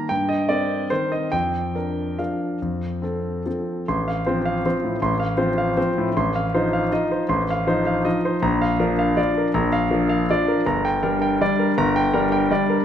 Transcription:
Already playing: A#5
0.09 G2 G5
0.29 D#5
0.49 C4 A#4 D5
0.90 D#3 C4 A#4 C5
1.12 D#5
1.32 F2 G5
1.75 D4 A#4
2.19 F3 D4 A#4 F5
2.62 F2
3.02 C4 A4
3.46 F3 C4 A4
3.88 A1 C6
4.08 F5
4.26 F3 C4 C5
4.45 F5
4.66 F3 C4 C5
4.84 A2
5.02 A1 C6
5.19 F5
5.37 F3 C4 C5
5.58 F5
5.77 F3 C4 C5
5.98 A2
6.17 A1 C6
6.35 F5
6.54 F3 D#4 C5
6.73 F5
6.92 F3 D#4 D#5
7.11 C5
7.29 A1 C6
7.50 F5
7.67 F3 D#4 C5
7.87 F5
8.05 F3 D#4 D#5
8.25 C5
8.42 A#1 A#5
8.62 F5
8.79 F3 D4 A#4
8.99 F5
9.17 F3 D4 D5
9.38 A#4
9.54 A#1 A#5
9.72 F5
9.91 F3 D4 A#4
10.09 F5
10.30 F3 D4 D5
10.48 A#4
10.66 G1 A#5
10.85 G5
11.03 G3 D4 A#4
11.22 G5
11.41 G3 D4 D5
11.59 A#4
11.78 G1 A#5
11.96 G5
12.14 G3 D4 A#4
12.32 G5
12.51 G3 D4 D5
12.70 A#4

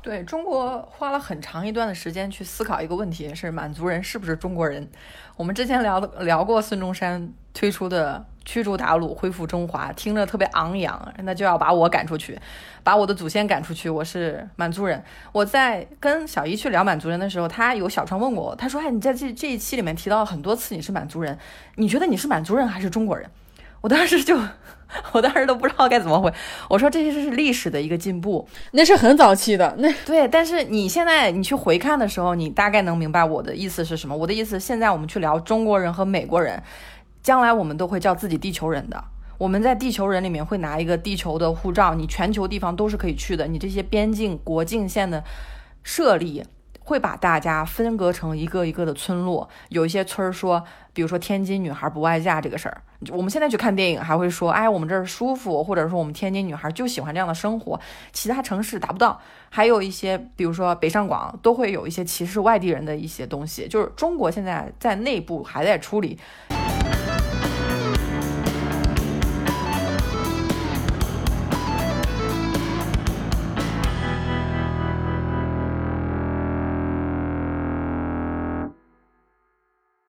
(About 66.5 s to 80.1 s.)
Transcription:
Already playing: E1 E2 B2
66.55 A5
66.66 E1 E2 B2, snare, closed hi-hat
66.71 G5
66.81 kick
66.85 E5
66.91 B1 B2 F#3 B3 D5, kick, closed hi-hat
67.08 E5
67.17 B1 B2 F#3 D5, kick, closed hi-hat
67.33 B4
67.42 B1 B2 F#3 B3, snare, closed hi-hat
67.46 B4
67.68 B2 F#3 B3, closed hi-hat
67.92 D2 D3 A3 D4, kick, closed hi-hat
68.19 D3 A3, closed hi-hat
68.44 D2 D3 A3, snare, closed hi-hat
68.71 D3 A3, closed hi-hat
68.84 kick
68.96 D2 D3 A3, kick, closed hi-hat
69.21 D2 D3 A3, kick, closed hi-hat
69.46 D2 D3 A3 D4, snare, closed hi-hat
69.50 B5
69.66 A5
69.71 F#2 D3 A3 D4, closed hi-hat
69.77 E5
69.89 D5
69.98 E1 E2 B2 E3 B4, kick, closed hi-hat
70.13 A4
70.22 E1 E2 B2 E4, closed hi-hat
70.50 E1 E2 B2, snare, closed hi-hat
70.74 E1 E2 B2, closed hi-hat
70.88 kick
71.00 E1 E2 B2, kick, closed hi-hat
71.25 E1 E2 B2, kick, closed hi-hat
71.51 E1 E2 B2 E3, snare, closed hi-hat
71.55 B5
71.67 A5
71.77 B1 E2 B2 E3 E5, closed hi-hat
71.91 D5
72.02 A1 A2 E3 A3 B4, kick, closed hi-hat
72.19 A4
72.28 A2 E3 E4, closed hi-hat
72.53 A1 A2 E3, snare, closed hi-hat
72.79 A2 E3, closed hi-hat
72.94 kick
73.06 A1 A2 E3, kick, closed hi-hat
73.31 A1 A2 E3, kick, closed hi-hat
73.57 A1 A2 E3 A3, snare
73.82 E1 E2 B2 E3 G3 B3 E4, kick, ride

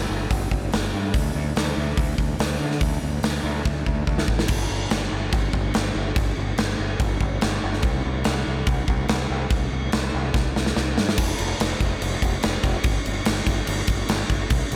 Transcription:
0.10 G1
0.30 G1, kick, open hi-hat
0.51 G1, kick
0.72 G1, snare, open hi-hat
0.94 G2
1.14 D2, kick, open hi-hat
1.35 D2
1.56 D2, snare, open hi-hat
1.77 D2
1.97 D2, kick, open hi-hat
2.18 D2, kick
2.39 D2, snare, open hi-hat
2.61 D3
2.71 snare
2.81 D2, kick, open hi-hat
3.02 D2
3.23 D2, snare, open hi-hat
3.44 D2
3.65 D2, kick
3.86 D2, kick
4.07 D2, kick
4.18 snare
4.28 A1, kick
4.39 snare
4.48 G1, kick, crash
4.70 G1
4.90 G1, snare, crash
5.12 G1
5.33 G1, kick, crash
5.53 G1, kick
5.74 G1, snare, crash
5.95 G1
6.16 G1, kick, crash
6.37 G1
6.58 G1, snare, crash
6.79 G1
7.00 G1, kick, crash
7.20 G1, kick
7.41 G1, snare, crash
7.63 G1
7.73 snare
7.82 C2, kick, crash
8.05 C2
8.24 C2, snare, crash
8.47 C2
8.66 C2, kick, crash
8.88 C2, kick
9.08 C2, snare, crash
9.30 C2
9.50 C2, kick, crash
9.72 C2
9.92 C2, snare, crash
10.14 C2
10.34 C2, kick, snare
10.56 C2, snare
10.66 snare
10.76 C2, snare
10.98 G2, snare
11.09 snare
11.18 F1, kick, crash
11.38 F1, crash
11.60 F1, snare, crash
11.80 F1, kick, crash
12.02 F1, crash
12.22 F1, kick, crash
12.43 F1, snare, crash
12.63 F1, kick, crash
12.84 G1, kick, crash
13.06 G1, crash
13.25 G1, snare, crash
13.47 G1, kick, crash
13.67 G1, crash
13.87 G1, kick, crash
14.09 G1, snare, crash
14.30 G1, kick, crash
14.50 C2, kick, crash
14.72 C2, crash

